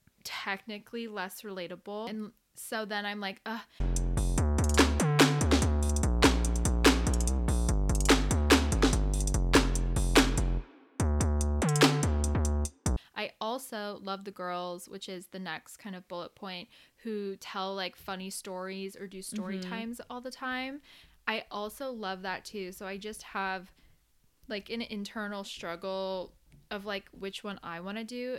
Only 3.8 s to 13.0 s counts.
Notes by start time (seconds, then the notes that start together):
Already playing: F1
3.96 closed hi-hat
4.17 F1, open hi-hat
4.38 D2, closed hi-hat
4.58 D2, closed hi-hat
4.64 closed hi-hat
4.69 closed hi-hat
4.74 closed hi-hat
4.79 snare, clap, closed hi-hat
5.00 D3, closed hi-hat
5.20 snare, clap, closed hi-hat
5.41 D2, closed hi-hat
5.52 snare
5.62 D2, closed hi-hat
5.83 closed hi-hat, open hi-hat
5.89 closed hi-hat
5.96 closed hi-hat
6.03 A#1, closed hi-hat
6.24 A#1, snare, clap, closed hi-hat
6.45 closed hi-hat
6.56 closed hi-hat
6.65 A#1, closed hi-hat
6.86 snare, clap, closed hi-hat
7.07 A#1, closed hi-hat
7.14 closed hi-hat
7.20 closed hi-hat
7.27 C2, closed hi-hat
7.38 A#1
7.48 A#1, open hi-hat
7.69 G1, closed hi-hat
7.89 G1, closed hi-hat
7.95 closed hi-hat
8.00 closed hi-hat
8.05 closed hi-hat
8.10 snare, clap, closed hi-hat
8.31 D2, closed hi-hat
8.51 snare, clap, closed hi-hat
8.72 G1, closed hi-hat
8.83 snare
8.93 G1, closed hi-hat
9.14 closed hi-hat, open hi-hat
9.20 closed hi-hat
9.27 closed hi-hat
9.34 F1, closed hi-hat
9.55 F1, snare, clap, closed hi-hat
9.75 closed hi-hat
9.96 F1, open hi-hat
10.17 snare, clap, closed hi-hat
10.38 F1, closed hi-hat
11.00 D2, closed hi-hat
11.20 D2, closed hi-hat
11.41 closed hi-hat
11.62 D3, closed hi-hat
11.69 closed hi-hat
11.76 closed hi-hat
11.82 snare, clap, closed hi-hat
12.03 D2, closed hi-hat
12.24 closed hi-hat
12.35 D2
12.45 closed hi-hat
12.65 closed hi-hat
12.86 A#1, closed hi-hat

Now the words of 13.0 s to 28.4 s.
I also love the girls, which is the next kind of bullet point, who tell like funny stories or do story Mm-hmm. times all the time. I also love that too. So I just have like an internal struggle of like which one I want to do.